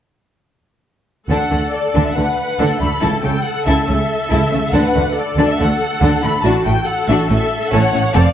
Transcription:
1.29 1.38 D2 soft
1.29 1.37 D3 soft
1.29 1.50 D4 soft
1.29 2.12 A4 soft
1.29 1.50 A4 soft
1.29 1.70 F#5 medium
1.50 1.60 D2 soft
1.50 1.59 D3 soft
1.50 1.58 A3 soft
1.50 1.59 D4 soft
1.73 2.05 D5 soft
1.94 2.03 D2 soft
1.94 2.03 D3 soft
1.94 2.14 D4 soft
1.94 2.14 A4 soft
2.06 2.17 E5 soft
2.16 2.25 D2 soft
2.16 2.24 D3 soft
2.16 2.24 A3 soft
2.16 2.24 D4 soft
2.16 2.59 B4 soft
2.16 2.81 F#5 soft
2.58 2.68 D2 soft
2.58 2.68 D3 soft
2.58 2.78 D4 soft
2.58 2.79 A4 soft
2.58 3.44 A4 soft
2.79 2.89 D2 soft
2.79 2.89 D3 soft
2.79 2.87 A3 soft
2.79 2.87 D4 soft
2.79 3.02 B5 medium
3.00 3.11 C#2 soft
3.00 3.10 C#3 soft
3.00 3.21 E4 soft
3.00 3.22 A4 soft
3.00 3.24 A5 soft
3.23 3.33 C#2 soft
3.23 3.32 C#3 soft
3.23 3.31 A3 soft
3.23 3.31 C#4 soft
3.23 3.44 G5 medium
3.45 4.71 A4 soft
3.45 3.67 F#5 medium
3.66 3.76 C#2 soft
3.66 3.75 C#3 soft
3.66 3.87 E4 soft
3.66 3.87 A4 medium
3.66 3.87 E5 medium
3.86 3.97 C#2 soft
3.86 3.97 C#3 soft
3.86 3.94 A3 soft
3.86 3.95 C#4 soft
3.86 4.72 E5 medium
4.29 4.39 C#2 medium
4.29 4.40 C#3 medium
4.29 4.50 E4 soft
4.29 4.50 A4 soft
4.51 4.60 C#2 soft
4.51 4.61 C#3 soft
4.51 4.59 A3 soft
4.51 4.59 C#4 soft
4.73 4.81 D2 medium
4.73 4.82 D3 medium
4.73 4.93 D4 medium
4.73 4.93 A4 medium
4.73 5.16 B4 medium
4.73 5.16 F#5 medium
4.95 5.03 D2 soft
4.95 5.04 D3 soft
4.95 5.03 A3 soft
4.95 5.03 D4 soft
5.16 6.42 A4 medium
5.16 5.48 D5 medium
5.36 5.44 D2 medium
5.36 5.45 D3 soft
5.36 5.58 D4 medium
5.36 5.58 A4 soft
5.51 5.60 E5 medium
5.59 5.67 D2 soft
5.59 5.67 D3 soft
5.59 5.68 A3 soft
5.59 5.68 D4 soft
5.59 6.23 F#5 medium
6.01 6.10 D2 medium
6.01 6.09 D3 medium
6.01 6.22 D4 medium
6.01 6.23 A4 soft
6.22 6.32 D2 soft
6.22 6.30 D3 soft
6.22 6.32 A3 soft
6.22 6.31 D4 soft
6.22 6.45 B5 medium
6.43 6.51 A1 medium
6.43 6.52 A2 medium
6.43 6.64 D4 soft
6.43 6.64 F#4 medium
6.43 6.87 F#4 medium
6.43 6.65 A5 medium
6.65 6.74 A1 soft
6.65 6.75 A2 soft
6.65 6.73 A3 soft
6.65 6.87 G5 medium
6.87 7.71 A4 medium
6.87 7.09 F#5 medium
7.08 7.16 A1 medium
7.08 7.16 A2 medium
7.08 7.29 D4 medium
7.08 7.29 F#4 medium
7.08 7.16 E5 medium
7.29 7.37 A1 soft
7.29 7.38 A2 soft
7.29 7.37 A3 soft
7.29 7.37 C#4 soft
7.29 7.72 E5 medium
7.71 7.81 A1 medium
7.71 7.81 A2 medium
7.71 7.92 C#4 medium
7.71 7.92 A4 medium
7.71 8.16 C#5 medium
7.71 8.16 F#5 medium
7.92 8.03 A1 soft
7.92 8.02 A2 soft
7.92 8.00 A3 soft
7.92 8.01 C#4 soft
8.14 8.24 F1 medium
8.14 8.24 F2 medium
8.14 8.33 C4 medium
8.14 8.33 A4 medium
8.14 8.33 D5 medium
8.14 8.33 F5 medium

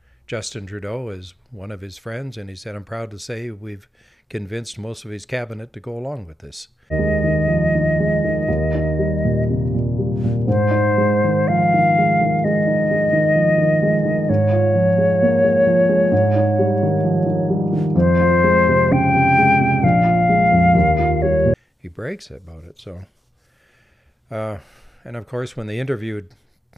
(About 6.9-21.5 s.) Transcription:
6.90 8.43 D#2 soft
6.90 7.13 D#4 soft
6.90 9.44 D#5 soft
6.99 7.38 G#3 soft
7.24 7.63 D#3 soft
7.48 7.73 F3 soft
7.75 8.14 D#3 soft
8.00 8.38 G#3 soft
8.24 8.48 D#3 soft
8.48 10.43 D#2 soft
8.74 9.13 D#4 soft
8.99 9.38 G3 soft
9.25 9.64 A#2 soft
9.50 9.74 C3 soft
9.74 10.13 A#2 soft
9.99 10.37 G3 soft
10.24 10.47 A#2 soft
10.46 12.41 G#2 soft
10.46 11.50 C5 medium
10.71 11.13 D#4 soft
10.98 11.39 G#3 soft
11.24 11.64 D#3 soft
11.48 11.74 F3 soft
11.48 12.46 F5 medium
11.74 12.12 D#3 soft
11.98 12.36 G#3 soft
12.21 12.58 D#3 soft
12.44 12.82 G#3 soft
12.44 14.31 D#5 medium
12.67 13.04 D#4 soft
12.91 13.27 G#3 soft
13.13 13.50 D#3 soft
13.36 13.59 F3 soft
13.58 13.96 D#3 soft
13.82 14.19 G#3 soft
14.05 14.28 D#3 soft
14.29 16.08 G#2 soft
14.29 17.48 C#5 medium
14.52 14.89 F4 soft
14.75 15.11 F3 soft
14.98 15.34 G#3 soft
15.22 15.44 A#3 soft
15.44 15.80 G#3 soft
15.67 16.03 F3 soft
15.89 16.12 G#3 soft
16.12 17.90 G#2 soft
16.35 16.72 D#4 soft
16.59 16.95 G3 soft
16.83 17.18 D#3 soft
17.04 17.26 F3 soft
17.26 17.62 D#3 soft
17.50 17.86 G3 soft
17.73 17.95 D#3 soft
17.95 19.80 F2 soft
17.95 18.94 C5 medium
18.21 18.59 F4 soft
18.44 18.82 G#3 soft
18.68 19.06 C3 soft
18.91 19.15 C#3 soft
18.91 19.85 G5 medium
19.15 19.51 C3 soft
19.38 19.74 G#3 soft
19.60 19.83 C3 soft
19.83 20.72 A#1 soft
19.83 21.24 F5 medium
20.05 20.42 F4 soft
20.29 20.66 G#3 soft
20.52 20.75 F2 soft
20.75 21.54 D#2 soft
20.98 21.36 F4 soft
21.22 21.54 G3 soft
21.22 21.54 C#5 soft
21.46 21.54 A#2 soft

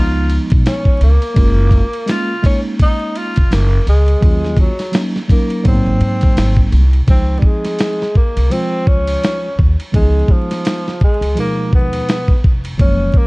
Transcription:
0.00 0.37 C#2 medium
0.00 1.08 F3 medium
0.00 1.09 G#3 medium
0.00 1.09 B3 medium
0.00 1.10 D#4 medium
0.00 0.37 F4 loud
0.29 ride medium
0.50 0.62 B1 medium
0.50 kick medium
0.50 ride soft
0.66 0.99 C#4 medium
0.66 snare loud
0.66 hi-hat pedal medium
0.66 ride medium
0.85 kick medium
1.01 1.16 C#2 medium
1.01 2.12 A#3 medium
1.01 ride medium
1.22 ride soft
1.35 1.79 F#1 loud
1.35 1.84 G#3 medium
1.35 1.85 A#3 medium
1.35 1.85 C#4 medium
1.35 1.86 F4 medium
1.35 kick loud
1.35 ride medium
1.71 kick medium
1.71 ride soft
1.93 ride soft
2.06 2.32 G#3 medium
2.06 2.33 A#3 medium
2.06 2.33 C#4 medium
2.06 2.34 F4 medium
2.06 snare loud
2.06 hi-hat pedal medium
2.06 ride medium
2.11 2.45 F4 loud
2.42 3.38 G#3 medium
2.42 3.39 A#3 medium
2.42 3.40 C#4 medium
2.42 2.61 C#4 medium
2.42 3.40 D#4 medium
2.42 kick medium
2.42 ride medium
2.79 3.19 D#4 loud
2.79 kick medium
2.79 ride medium
3.15 3.55 F4 medium
3.15 ride medium
3.36 3.48 F1 medium
3.36 kick loud
3.36 ride soft
3.51 3.78 F#1 medium
3.51 3.88 A#3 medium
3.51 snare loud
3.51 hi-hat pedal medium
3.51 ride medium
3.87 4.14 C#2 medium
3.87 4.55 G#3 medium
3.87 ride medium
4.08 ride soft
4.21 4.65 D#2 loud
4.21 4.70 F#3 medium
4.21 4.70 A#3 medium
4.21 4.71 C#4 medium
4.21 4.72 F4 medium
4.21 kick loud
4.21 ride medium
4.44 snare soft
4.57 5.02 F#3 medium
4.57 kick medium
4.57 ride medium
4.79 snare soft
4.79 ride soft
4.92 5.18 F#3 medium
4.92 5.19 A#3 medium
4.92 5.19 C#4 medium
4.92 5.20 D#4 medium
4.92 snare loud
4.92 hi-hat pedal medium
4.92 ride medium
5.16 snare soft
5.28 5.63 F#3 medium
5.28 5.64 A#3 medium
5.28 5.66 C#4 medium
5.28 5.66 D#4 medium
5.28 kick medium
5.28 ride medium
5.50 ride soft
5.64 5.81 G#1 loud
5.64 6.80 F#3 medium
5.64 6.81 A#3 medium
5.64 5.73 B3 medium
5.64 6.69 C4 medium
5.64 6.82 D#4 medium
5.64 kick medium
5.64 ride medium
5.73 6.84 C4 medium
5.86 5.98 G#1 medium
6.01 6.28 G#2 medium
6.01 ride medium
6.21 kick loud
6.21 ride soft
6.37 6.64 G#1 medium
6.37 snare loud
6.37 hi-hat pedal medium
6.37 ride medium
6.57 kick medium
6.72 6.99 C2 loud
6.72 ride medium
6.93 ride soft
7.07 7.35 C#2 medium
7.07 8.03 F3 medium
7.07 8.04 G#3 medium
7.07 8.04 C4 medium
7.07 7.40 C4 medium
7.07 8.05 D#4 medium
7.07 kick loud
7.07 ride medium
7.39 7.47 G3 medium
7.39 kick medium
7.46 8.16 G#3 medium
7.64 snare soft
7.64 ride medium
7.79 snare loud
7.79 hi-hat pedal soft
7.79 ride medium
8.02 snare soft
8.15 8.53 A#3 medium
8.15 kick medium
8.36 8.48 C2 medium
8.36 ride medium
8.50 9.46 F3 medium
8.50 9.46 G#3 medium
8.50 8.89 C4 loud
8.50 9.48 F4 medium
8.50 9.47 C5 medium
8.50 ride medium
8.87 9.14 C#2 medium
8.87 9.58 C#4 loud
8.87 kick medium
9.07 ride medium
9.23 snare loud
9.23 hi-hat pedal medium
9.23 ride medium
9.59 9.74 D#2 medium
9.59 kick medium
9.80 ride medium
9.92 10.21 C#2 medium
9.92 10.00 E3 medium
9.92 10.89 G#3 medium
9.92 10.33 G#3 medium
9.92 10.89 B3 medium
9.92 10.90 D#4 medium
9.92 kick loud
9.92 ride medium
9.99 10.92 F3 medium
10.28 11.02 F3 medium
10.28 kick medium
10.51 snare soft
10.51 ride medium
10.65 snare loud
10.65 hi-hat pedal soft
10.65 ride medium
10.88 snare soft
11.01 11.35 G#3 medium
11.01 kick medium
11.21 11.33 C#2 medium
11.21 ride medium
11.35 12.32 B2 medium
11.35 12.31 F3 medium
11.35 12.32 G#3 medium
11.35 12.33 D#4 medium
11.35 ride medium
11.40 11.71 A#3 loud
11.72 11.99 D#2 medium
11.72 12.41 B3 loud
11.72 kick medium
11.93 ride medium
12.09 snare loud
12.09 hi-hat pedal soft
12.09 ride medium
12.28 kick medium
12.44 12.71 F1 medium
12.44 kick medium
12.65 ride medium
12.77 13.07 F#1 loud
12.77 13.26 F3 medium
12.77 13.26 G#3 medium
12.77 13.26 A#3 medium
12.77 13.26 C#4 medium
12.77 13.19 C#4 loud
12.77 kick loud
12.77 ride medium
13.14 13.26 A#3 loud
13.14 kick medium

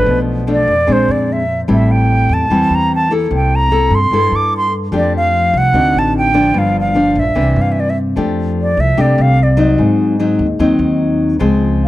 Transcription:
0.00 0.44 F3 medium
0.00 0.44 A3 medium
0.00 0.45 D4 medium
0.00 0.20 B4 medium
0.06 0.63 B1 medium
0.06 0.85 B2 soft
0.47 0.73 F3 soft
0.47 0.73 A3 soft
0.47 0.73 D4 medium
0.52 0.94 D5 medium
0.67 0.86 F2 medium
0.87 1.07 A#1 medium
0.87 1.66 A#2 soft
0.87 1.42 G#3 soft
0.87 1.42 C4 soft
0.87 1.42 D4 soft
0.92 1.13 C5 medium
1.08 1.65 F2 medium
1.08 1.34 D5 medium
1.32 1.61 E5 medium
1.68 2.25 A1 medium
1.68 2.47 A2 soft
1.68 2.46 G3 soft
1.68 2.46 C4 soft
1.68 2.46 E4 soft
1.73 1.93 E5 medium
1.91 2.35 G5 medium
2.29 2.48 E2 medium
2.33 2.76 A5 medium
2.50 2.69 E2 medium
2.50 3.29 E3 soft
2.50 3.08 G3 soft
2.50 3.08 C4 soft
2.50 3.08 E4 soft
2.70 3.27 E2 medium
2.75 2.93 A#5 medium
2.95 3.12 A5 medium
3.11 3.68 A#3 medium
3.11 3.68 E4 medium
3.11 3.69 A4 medium
3.31 3.87 C2 medium
3.31 4.10 C3 soft
3.36 3.57 G5 medium
3.55 3.96 A#5 medium
3.71 3.97 A#3 soft
3.71 3.97 E4 soft
3.71 3.98 A4 medium
3.91 4.10 G2 medium
3.95 4.37 C6 medium
4.11 4.30 G2 medium
4.11 4.91 G2 soft
4.11 4.67 A#3 soft
4.11 4.67 E4 soft
4.11 4.67 A4 medium
4.32 4.88 G2 medium
4.32 4.54 D6 medium
4.57 4.73 C6 medium
4.92 5.49 F2 medium
4.92 5.71 F3 soft
4.92 5.70 A3 soft
4.92 5.70 D4 soft
4.92 5.71 G4 soft
4.96 5.13 D5 medium
5.17 5.59 F5 medium
5.53 5.72 C2 medium
5.58 6.00 F#5 medium
5.73 5.92 D2 medium
5.73 6.53 D3 soft
5.73 6.31 C4 medium
5.73 6.31 D#4 soft
5.73 6.32 F#4 medium
5.94 6.51 A1 medium
5.99 6.16 A5 medium
6.17 6.60 G5 medium
6.34 6.92 F3 soft
6.34 6.92 A#3 soft
6.34 6.92 D4 medium
6.54 7.11 G1 medium
6.54 7.33 G2 soft
6.58 6.77 F5 medium
6.80 7.21 F5 medium
6.95 7.21 F3 soft
6.95 7.21 A#3 soft
6.95 7.21 D4 medium
7.15 7.34 A#1 medium
7.15 7.63 E5 medium
7.35 7.55 C2 medium
7.35 8.15 C3 soft
7.35 7.90 E3 soft
7.35 7.90 A#3 soft
7.35 7.90 D4 medium
7.56 8.13 G2 medium
7.61 7.73 F5 medium
7.72 7.82 E5 medium
7.80 7.91 D5 medium
7.90 7.98 E5 medium
8.16 8.73 F2 medium
8.16 8.95 F3 soft
8.16 8.71 A3 soft
8.16 8.71 D4 soft
8.16 8.71 G4 soft
8.61 8.82 D5 medium
8.77 8.96 C2 medium
8.77 9.02 E5 medium
8.97 9.16 C2 medium
8.97 9.77 C3 medium
8.97 9.38 A3 soft
8.97 9.38 D4 soft
8.97 9.38 G4 medium
8.97 9.23 D5 medium
9.18 9.75 C2 medium
9.18 9.45 F5 medium
9.43 9.81 D5 medium
9.57 10.15 F#3 medium
9.57 10.15 C4 medium
9.57 10.16 D#4 medium
9.78 10.35 G#2 medium
9.78 10.58 G#2 soft
10.20 10.45 F#3 soft
10.20 10.46 C4 soft
10.20 10.46 D#4 medium
10.39 10.58 D#2 medium
10.59 10.78 D#2 medium
10.59 11.39 D#3 medium
10.59 11.38 F#3 soft
10.59 11.37 C4 medium
10.59 11.38 D#4 medium
10.79 11.36 D#2 medium
11.39 11.88 C#2 medium
11.39 11.88 C#3 medium
11.39 11.88 F3 soft
11.39 11.88 G#3 medium
11.39 11.88 C4 medium
11.84 11.88 F5 medium

